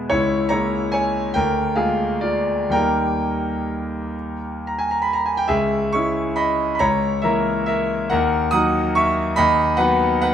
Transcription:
0.00 0.14 B2 medium
0.00 0.13 G#3 soft
0.00 0.13 B3 soft
0.00 0.13 G#4 medium
0.00 0.13 E5 medium
0.10 0.51 C#2 medium
0.10 0.49 E4 medium
0.10 0.49 C#5 medium
0.49 1.31 G#3 soft
0.49 1.31 A#3 soft
0.49 1.32 E4 soft
0.49 0.91 C#5 medium
0.49 0.93 A#5 medium
0.92 1.33 C#5 soft
0.92 1.34 G#5 medium
1.34 1.76 D2 medium
1.34 1.74 A#4 medium
1.34 1.76 G5 medium
1.76 2.70 G#3 soft
1.76 2.70 A#3 soft
1.76 2.21 F4 soft
1.76 2.20 G#4 soft
1.76 2.23 F5 medium
2.21 2.70 F4 soft
2.21 2.73 D5 medium
2.69 5.45 D#2 soft
2.69 5.45 G3 soft
2.69 5.46 A#3 soft
2.69 5.46 D#4 soft
2.69 4.66 A#4 medium
2.69 4.69 G5 medium
4.67 4.80 A#5 medium
4.79 4.92 G#5 medium
4.91 5.04 A#5 medium
5.02 5.15 B5 medium
5.13 5.27 A#5 medium
5.26 5.39 G#5 medium
5.37 5.50 G5 medium
5.48 5.92 C#2 medium
5.48 5.90 G#4 medium
5.48 5.92 E5 medium
5.93 6.77 G#3 soft
5.93 6.77 C#4 soft
5.93 6.78 E4 soft
5.93 6.34 E5 soft
5.93 6.37 C#6 medium
6.36 6.71 D#5 medium
6.36 6.73 B5 medium
6.75 6.82 B5 medium
6.79 7.23 C#2 medium
6.79 7.21 C#5 medium
6.79 7.23 A#5 medium
7.22 8.07 E3 soft
7.22 8.08 A#3 soft
7.22 8.08 E4 soft
7.22 7.65 A#4 medium
7.22 7.65 E5 medium
7.66 8.08 A#4 medium
7.66 8.10 E5 medium
8.10 8.52 D#2 medium
8.10 8.50 A#4 medium
8.10 8.51 F#5 medium
8.51 9.34 F#3 soft
8.51 9.34 A#3 soft
8.51 9.35 D#4 soft
8.51 8.93 F#5 medium
8.51 8.95 D#6 medium
8.95 9.35 E5 medium
8.95 9.38 C#6 medium
9.36 9.79 D#2 medium
9.36 9.77 D#5 medium
9.36 9.79 B5 medium
9.77 10.34 F#3 soft
9.77 10.34 B3 soft
9.77 10.34 D#4 medium
9.77 10.20 B4 medium
9.77 10.20 F#5 medium
10.21 10.34 B4 medium
10.21 10.34 F#5 medium

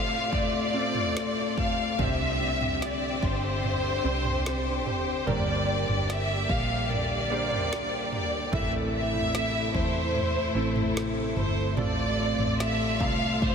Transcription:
0.00 1.99 A2 medium
0.00 2.01 A2 medium
0.00 1.95 C3 medium
0.00 0.31 A3 medium
0.00 1.96 A3 medium
0.00 2.01 A3 medium
0.00 0.24 C4 medium
0.00 1.15 C4 soft
0.00 0.24 F4 medium
0.00 0.72 F4 soft
0.00 1.96 F4 medium
0.00 0.24 A4 medium
0.00 1.56 A4 soft
0.00 0.24 C5 medium
0.00 0.30 F5 medium
0.31 1.99 A3 soft
0.31 1.58 D5 medium
0.31 kick medium
0.31 floor tom soft
0.73 1.93 C4 medium
0.73 2.07 F4 soft
0.73 1.93 F4 medium
0.73 1.93 A4 medium
0.73 1.93 C5 medium
0.95 floor tom medium
1.15 1.99 C4 soft
1.15 snare loud
1.57 2.07 A4 medium
1.57 1.97 F5 medium
1.57 kick medium
1.57 floor tom medium
1.99 3.19 C2 medium
1.99 3.19 C3 soft
1.99 5.24 D3 medium
1.99 3.19 G3 soft
1.99 3.55 C4 medium
1.99 5.26 C4 medium
1.99 5.24 C4 medium
1.99 3.55 D4 soft
1.99 3.56 G4 medium
1.99 8.49 G4 medium
1.99 3.56 C5 medium
1.99 2.82 E5 medium
1.99 kick medium
1.99 floor tom medium
2.41 3.63 D4 soft
2.61 floor tom medium
2.82 4.04 G4 soft
2.82 3.23 D5 medium
2.82 snare medium
3.23 4.00 G1 medium
3.23 4.85 C5 soft
3.23 4.86 C5 medium
3.23 kick medium
3.63 4.45 D4 medium
3.63 floor tom soft
4.03 4.86 C2 medium
4.03 5.21 C4 medium
4.03 5.21 D4 medium
4.03 5.21 G4 medium
4.03 6.08 G4 soft
4.03 5.21 C5 medium
4.25 floor tom medium
4.45 5.68 D4 medium
4.45 snare medium
4.86 5.24 F1 medium
4.86 5.35 C5 medium
4.86 5.25 C5 medium
4.86 floor tom medium
5.26 5.84 G1 medium
5.26 6.45 G2 medium
5.26 6.45 D3 soft
5.26 8.50 D3 medium
5.26 8.53 G3 medium
5.26 6.81 A#3 medium
5.26 8.50 A#3 medium
5.26 6.82 D4 medium
5.26 6.82 G4 medium
5.26 6.82 A#4 medium
5.26 6.09 D5 medium
5.26 floor tom loud
5.68 6.89 D4 medium
5.88 6.45 G1 medium
5.88 floor tom medium
6.08 7.29 G4 soft
6.08 6.50 E5 medium
6.08 snare medium
6.48 8.49 A#1 medium
6.48 8.11 A#4 medium
6.48 6.90 F5 medium
6.48 kick medium
6.90 7.70 D4 medium
6.90 8.11 D5 medium
6.90 floor tom medium
7.30 8.47 A#3 medium
7.30 8.47 D4 medium
7.30 8.61 G4 medium
7.30 8.47 G4 medium
7.30 8.47 C5 medium
7.51 floor tom medium
7.72 8.61 D4 medium
7.72 snare loud
8.12 8.61 A#4 medium
8.12 8.50 D5 medium
8.12 floor tom medium
8.52 9.71 A1 medium
8.52 11.75 A2 medium
8.52 9.70 A2 medium
8.52 13.54 C3 medium
8.52 9.70 E3 medium
8.52 10.06 A3 medium
8.52 11.74 A3 medium
8.52 10.06 C4 medium
8.52 10.07 E4 medium
8.52 11.74 E4 medium
8.52 10.07 A4 medium
8.52 8.71 E5 medium
8.52 kick medium
8.52 floor tom medium
8.93 10.95 C4 medium
8.93 9.71 E5 medium
9.14 floor tom medium
9.34 10.54 E4 medium
9.34 snare medium
9.74 10.51 E2 medium
9.74 11.35 A4 medium
9.74 10.96 C5 medium
9.74 kick medium
10.14 13.40 A3 medium
10.14 floor tom medium
10.55 11.32 A1 medium
10.55 11.71 A3 medium
10.55 11.71 C4 medium
10.55 11.85 E4 medium
10.55 11.71 E4 medium
10.55 11.72 A4 medium
10.76 floor tom medium
10.96 12.17 C4 medium
10.96 snare medium
11.36 11.74 G1 medium
11.36 12.99 A4 medium
11.36 11.75 C5 medium
11.36 floor tom medium
11.77 12.34 A1 medium
11.77 13.54 A2 medium
11.77 12.96 A2 medium
11.77 13.54 A3 medium
11.77 13.33 A3 medium
11.77 13.33 C4 medium
11.77 13.54 F4 medium
11.77 13.34 F4 medium
11.77 13.34 A4 medium
11.77 12.55 D5 medium
11.77 floor tom medium
12.18 13.54 C4 soft
12.38 13.00 A1 medium
12.38 floor tom medium
12.58 13.54 F4 soft
12.58 13.01 E5 medium
12.58 snare medium
12.99 13.54 C2 medium
12.99 13.54 A4 soft
12.99 13.42 F5 medium
12.99 kick medium
13.41 13.54 A3 medium
13.41 13.54 C5 medium
13.41 kick medium
13.41 floor tom medium

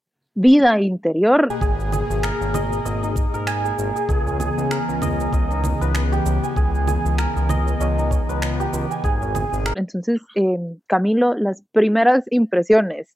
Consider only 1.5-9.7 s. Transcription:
1.50 4.05 B2 medium
1.50 4.05 A#3 medium
1.50 3.03 D#4 medium
1.50 4.05 G#4 medium
1.50 2.30 B4 loud
1.50 2.54 D#5 medium
1.50 3.47 G#5 medium
1.61 2.02 G#1 loud
1.61 1.92 G#4 loud
1.61 kick loud
1.61 cabasa soft
1.80 cabasa soft
1.92 3.64 G#4 loud
1.92 low conga medium
1.92 cabasa medium
2.10 2.31 G#1 loud
2.10 cabasa soft
2.23 3.33 A#4 loud
2.23 finger snap loud
2.23 cabasa soft
2.41 2.79 G#1 medium
2.41 cabasa soft
2.54 2.85 D#5 loud
2.54 low conga medium
2.54 cabasa medium
2.73 cabasa soft
2.85 3.26 G#1 loud
2.85 5.01 D#5 loud
2.85 cabasa medium
3.03 5.50 D#4 medium
3.03 cabasa soft
3.16 kick loud
3.16 cabasa medium
3.34 3.72 G#1 medium
3.34 4.71 A#4 loud
3.34 cabasa soft
3.47 5.47 G#5 loud
3.47 finger snap loud
3.47 cabasa medium
3.65 3.95 G#4 medium
3.65 cabasa soft
3.78 3.91 G#1 loud
3.78 cabasa medium
3.96 4.09 G#4 medium
3.96 cabasa soft
4.09 4.49 C#2 loud
4.09 9.00 C#3 medium
4.09 9.00 E3 medium
4.09 9.00 B3 medium
4.09 4.39 G#4 loud
4.09 kick loud
4.09 cabasa soft
4.27 tabla na medium
4.27 tabla ge medium
4.27 cabasa soft
4.40 6.18 G#4 loud
4.40 low conga medium
4.40 cabasa medium
4.58 4.79 C#2 loud
4.58 cabasa soft
4.71 5.87 A#4 loud
4.71 finger snap medium
4.71 cabasa soft
4.89 5.27 C#2 medium
4.89 cabasa soft
5.02 5.32 D#5 loud
5.02 low conga medium
5.02 tabla ge medium
5.02 cabasa medium
5.19 tabla tin soft
5.19 cabasa soft
5.33 5.73 C#2 loud
5.33 7.49 D#5 loud
5.33 kick loud
5.33 cabasa soft
5.51 7.98 D#4 medium
5.51 tabla na soft
5.51 cabasa soft
5.64 tabla tin soft
5.64 low conga medium
5.64 cabasa medium
5.81 6.19 C#2 medium
5.81 7.24 B4 loud
5.81 cabasa soft
5.95 finger snap loud
5.95 cabasa soft
6.12 6.49 G4 loud
6.12 cabasa soft
6.26 6.38 C#2 loud
6.26 cabasa medium
6.43 8.43 G#5 medium
6.43 cabasa soft
6.56 6.97 C#2 loud
6.56 6.87 G#4 loud
6.56 kick loud
6.56 cabasa soft
6.75 cabasa soft
6.87 8.66 G#4 loud
6.87 low conga medium
6.87 cabasa medium
7.05 7.26 C#2 loud
7.05 cabasa soft
7.18 8.35 A#4 loud
7.18 finger snap medium
7.18 cabasa soft
7.36 7.74 C#2 medium
7.36 cabasa soft
7.49 7.80 D#5 loud
7.49 low conga medium
7.49 cabasa medium
7.66 tabla tin medium
7.66 cabasa soft
7.80 8.21 C#2 medium
7.80 9.75 D#5 loud
7.80 tabla na medium
7.80 cabasa soft
7.98 9.75 D#4 medium
7.98 cabasa soft
8.11 kick loud
8.11 tabla na medium
8.11 cabasa medium
8.29 8.67 C#2 medium
8.29 9.72 B4 loud
8.29 tabla na medium
8.29 cabasa soft
8.42 finger snap loud
8.42 cabasa soft
8.60 8.97 G4 loud
8.60 cabasa soft
8.73 8.86 C#2 loud
8.73 tabla tin soft
8.73 cabasa medium
8.91 9.75 G#5 medium
8.91 cabasa soft
9.03 9.44 G#1 loud
9.03 9.75 B2 medium
9.03 9.75 G#4 medium
9.03 9.34 G#4 loud
9.03 kick loud
9.03 cabasa soft
9.21 tabla na medium
9.21 tabla ge medium
9.21 cabasa soft
9.35 9.75 G#4 loud
9.35 low conga medium
9.35 cabasa medium
9.52 9.73 G#1 loud
9.52 cabasa soft
9.66 9.75 A#4 loud
9.66 finger snap medium
9.66 cabasa soft

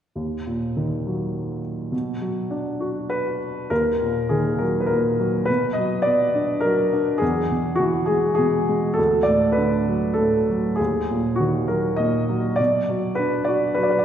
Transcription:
0.15 1.89 D#2 soft
0.46 1.61 A#2 soft
0.76 1.89 D#3 soft
1.07 1.90 F#3 soft
1.92 3.66 B2 soft
2.21 3.37 F#3 soft
2.51 3.67 D4 soft
2.80 3.68 F#4 soft
3.10 3.72 B4 medium
3.70 5.45 D#2 soft
3.70 4.33 A#4 medium
4.01 4.89 A#2 soft
4.29 5.45 D#3 soft
4.29 4.61 G#4 soft
4.58 5.18 F#3 soft
4.58 4.83 A#4 soft
4.80 4.89 B4 soft
4.86 5.49 A#4 soft
4.91 5.47 A#2 soft
5.20 5.48 F#3 soft
5.45 5.77 B4 medium
5.50 7.18 B2 soft
5.73 6.05 D#5 medium
5.78 6.63 F#3 soft
6.02 6.64 D5 medium
6.07 7.18 B3 soft
6.35 6.92 D4 soft
6.60 7.20 F#3 soft
6.60 7.22 A#4 medium
6.93 7.21 D4 soft
7.18 8.94 E2 soft
7.18 7.81 G#4 medium
7.51 8.37 B2 soft
7.76 8.09 F#4 medium
7.80 8.94 E3 soft
8.06 8.67 G#3 soft
8.06 8.33 G#4 medium
8.35 8.96 B2 soft
8.35 8.98 G#4 medium
8.69 8.97 G#3 soft
8.94 9.26 A4 medium
8.98 10.75 D2 soft
9.23 9.56 D5 medium
9.28 10.17 A2 soft
9.52 10.18 B4 medium
9.58 10.76 D3 soft
9.88 10.48 F#3 soft
10.14 10.79 A4 medium
10.19 10.78 A2 soft
10.50 10.79 F#3 soft
10.76 11.40 G#4 medium
10.80 12.55 D#2 soft
11.10 11.97 A#2 soft
11.36 11.65 F#4 soft
11.40 12.56 D#3 soft
11.68 12.28 F#3 soft
11.68 12.00 A#4 soft
11.96 12.57 A#2 soft
11.96 12.59 D#5 medium
12.29 12.58 F#3 soft
12.56 13.18 D5 medium
12.60 14.04 B2 soft
12.89 13.76 F#3 soft
13.15 14.04 D4 soft
13.15 13.47 B4 medium
13.44 14.04 F#4 soft
13.44 13.77 D5 medium
13.74 14.04 F#3 soft
13.74 13.84 B4 medium
13.83 13.92 D5 soft
13.90 14.00 B4 soft
13.99 14.04 D5 soft

